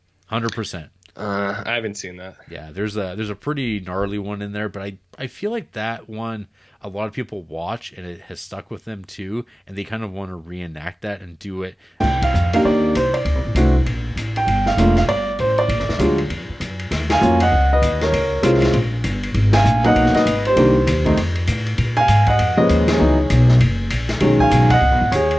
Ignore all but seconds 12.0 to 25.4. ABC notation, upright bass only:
X:1
M:4/4
L:1/8
Q:"Swing" 1/4=197
K:Bb
V:1 name="Upright bass" clef=bass
C,,2 F,,2 E,,2 C,,2 | (3D,, C,, A,,, C,,2 B,,,2 A,,,2 | G,,,2 F,,,2 G,,,2 A,,,2 | (3B,,, _A,,, F,,, D,,2 F,, z _G,,2 |
[K:Ebm] E,,2 F,,2 D,,2 E,,2 | D,,2 =C,,2 B,,,2 =G,,,2 | A,,,2 B,,,2 C,, z A,,,2 | =C,,2 E,,2 F,,2 =A,,2 |
B,,2 A,,2 F,,2 E,,2 | D,,2 C,,2 G,,,2 B,,,2 | =B,,,2 B,,,2 (3^C,, B,,, ^G,,, ^D,,2 |]